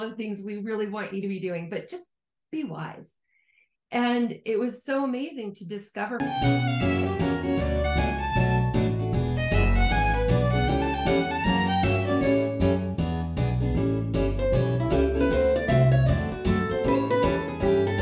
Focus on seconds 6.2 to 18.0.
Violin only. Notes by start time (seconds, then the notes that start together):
6.28 G5
6.43 F#5
6.67 F5
6.80 E5
7.06 G4
7.21 A#4
7.44 C#5
7.61 D5
7.84 F#5
7.98 G#5
8.21 A5
9.37 D#5
9.54 E5
9.77 F#5
9.92 G#5
10.16 B4
10.29 D5
10.53 F#5
10.68 G5
10.81 A5
10.94 G5
11.07 F#5
11.31 A5
11.44 A#5
11.69 G5
11.83 E5
12.07 D5
12.21 C#5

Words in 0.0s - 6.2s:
the things we really want you to be doing but just be wise. And it was so amazing to discover